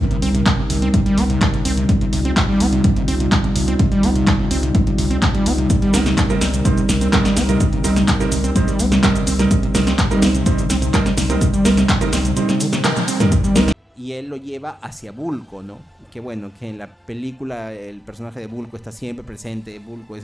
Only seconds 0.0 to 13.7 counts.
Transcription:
Already playing: G3 C4 D#4 A#4
0.11 C3, closed hi-hat
0.22 C2 C4, open hi-hat
0.35 C3, closed hi-hat
0.46 C3, kick, clap, closed hi-hat
0.58 C3
0.70 C2 C3, open hi-hat
0.82 C4, closed hi-hat
0.94 C3, kick, closed hi-hat
1.06 G3, closed hi-hat
1.17 C2 C4, open hi-hat
1.30 C3, closed hi-hat
1.41 C3, kick, clap, closed hi-hat
1.54 C3, closed hi-hat
1.65 C2 C4, open hi-hat
1.77 C3, closed hi-hat
1.89 C3 F4, kick, closed hi-hat
2.01 C3, closed hi-hat
2.13 C2 C3, open hi-hat
2.25 C4, closed hi-hat
2.37 C3, kick, clap, closed hi-hat
2.49 G3
2.60 C2 C4, open hi-hat
2.73 C3, closed hi-hat
2.84 C3, kick, closed hi-hat
2.96 C3, closed hi-hat
3.08 C2 C4, open hi-hat
3.20 C3, closed hi-hat
3.32 C3, kick, clap, closed hi-hat
3.44 C3, closed hi-hat
3.56 C2 C3, open hi-hat
3.68 C4, closed hi-hat
3.79 C3, kick, closed hi-hat
3.92 G3, closed hi-hat
4.03 C2 C4, open hi-hat
4.15 C3, closed hi-hat
4.27 C3, kick, clap, closed hi-hat
4.39 C3
4.51 C2 C4, open hi-hat
4.63 C3, closed hi-hat
4.75 C3, kick, closed hi-hat
4.87 C3, closed hi-hat
4.98 C2 C3, open hi-hat
5.11 C4, closed hi-hat
5.22 C3, kick, clap, closed hi-hat
5.35 G3, closed hi-hat
5.46 C2 C4, open hi-hat
5.58 C3, closed hi-hat
5.70 C3 A#4, kick, closed hi-hat, shaker
5.82 G3, closed hi-hat
5.94 C2 G3 C4 D#4 A#4, snare, open hi-hat, shaker
6.06 C3, snare, closed hi-hat, shaker
6.17 C3, kick, clap, closed hi-hat, shaker
6.30 C3 G3 C4 D#4 A#4, shaker
6.41 C2 C4, snare, open hi-hat, shaker
6.54 C3, closed hi-hat, shaker
6.65 C3 G3 C4 D#4 C5, kick, closed hi-hat, shaker
6.77 C3, closed hi-hat, shaker
6.89 C2 C3, snare, open hi-hat, shaker
7.01 C4, closed hi-hat, shaker
7.13 C3 G3 C4 D#4 A#4, kick, clap, closed hi-hat, shaker
7.25 G3, snare, closed hi-hat, shaker
7.36 C2 C4, snare, open hi-hat, shaker
7.49 C3 G3 C4 D#4 A#4, closed hi-hat, shaker
7.60 C3, kick, closed hi-hat, shaker
7.73 C3, closed hi-hat
7.84 C2 G3 C4 D#4 A#4, open hi-hat, shaker
7.96 C3, snare, closed hi-hat, shaker
8.08 C3, kick, clap, closed hi-hat, shaker
8.20 C3 G3 C4 D#4 A#4, shaker
8.32 C2 C3, open hi-hat, shaker
8.44 C4, closed hi-hat, shaker
8.55 C3 G3 C4 D#4 C5, kick, closed hi-hat, shaker
8.68 G3, closed hi-hat, shaker
8.79 C2 C4, open hi-hat, shaker
8.92 C3, snare, closed hi-hat, shaker
9.03 C3 G3 C4 D#4 A#4, kick, clap, closed hi-hat, shaker
9.15 C3, closed hi-hat, shaker
9.27 C2 C4, open hi-hat, shaker
9.39 C3 G3 C4 D#4 A#4, snare, closed hi-hat, shaker
9.51 C3 C5, kick, closed hi-hat, shaker
9.63 C3, closed hi-hat
9.75 C2 C3 G3 C4 D#4 A#4, snare, open hi-hat, shaker
9.87 C4, snare, closed hi-hat, shaker
9.98 C3, kick, clap, closed hi-hat, shaker
10.11 G3 C4 D#4 A#4, shaker
10.22 C2 C4, snare, open hi-hat, shaker
10.35 C3, closed hi-hat, shaker
10.46 C3 G3 C4 D#4 C5, kick, closed hi-hat, shaker
10.58 C3, closed hi-hat, shaker
10.70 C2 C4, snare, open hi-hat, shaker
10.82 C3, closed hi-hat, shaker
10.94 C3 G3 C4 D#4 A#4, kick, clap, closed hi-hat, shaker
11.06 C3, snare, closed hi-hat, shaker
11.17 C2 C3, snare, open hi-hat, shaker
11.30 G3 C4 D#4 A#4, closed hi-hat, shaker
11.41 C3, kick, closed hi-hat, shaker
11.54 G3, closed hi-hat, shaker
11.65 C2 G3 C4 D#4 A#4, snare, open hi-hat, shaker
11.77 C3, snare, closed hi-hat, shaker
11.89 C3, kick, clap, closed hi-hat, shaker
12.01 C3 G3 C4 D#4 A#4, closed hi-hat, shaker
12.13 C2 C4, snare, open hi-hat, shaker
12.25 C3, closed hi-hat, shaker
12.36 C3 G3 C4 D#4 C5, closed hi-hat, shaker
12.49 C3, snare, closed hi-hat, shaker
12.60 D#3, open hi-hat, shaker
12.73 C3, snare, closed hi-hat, shaker
12.84 C3 G3 C4 D#4 A#4, clap, closed hi-hat, high tom, shaker
12.96 C3, closed hi-hat, high tom, shaker
13.08 C4, open hi-hat, shaker
13.20 A#2 G3 C4 D#4 A#4, snare, closed hi-hat, mid tom, shaker
13.32 C3 G3 C4 D#4 A#4, kick, closed hi-hat, shaker
13.44 G3, closed hi-hat, shaker
13.56 C2 G3 C4 D#4 A#4, snare, open hi-hat, low conga, shaker
13.68 C3, snare, closed hi-hat, shaker

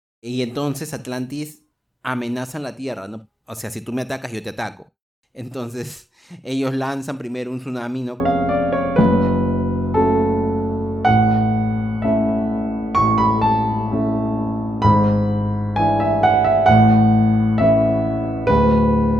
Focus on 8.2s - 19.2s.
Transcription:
Already playing: F1 F2 B3 C#4 G#4 C#5 F5
8.25 F5
8.49 D5
8.73 C#5
8.96 F#1 F#2 B4
9.94 A3 C#4 F#4 A4
11.05 A1 A2 F#5
12.02 A3 C#4 E4 E5
12.95 A1 A2 C#6
13.18 B5
13.41 A5
13.92 A3 C#4 E4
14.82 G#1 G#2 B5
15.76 E3 D4 E4 G#5
16.00 E5
16.23 F#5
16.44 E5
16.66 A1 A2 F#5
17.58 E3 C#4 E4 E5
18.47 D1 D2 B4

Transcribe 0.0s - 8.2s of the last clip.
Y entonces Atlantis amenaza la Tierra, ¿no? O sea, si tú me atacas, yo te ataco. Entonces, ellos lanzan primero un tsunami ¿no?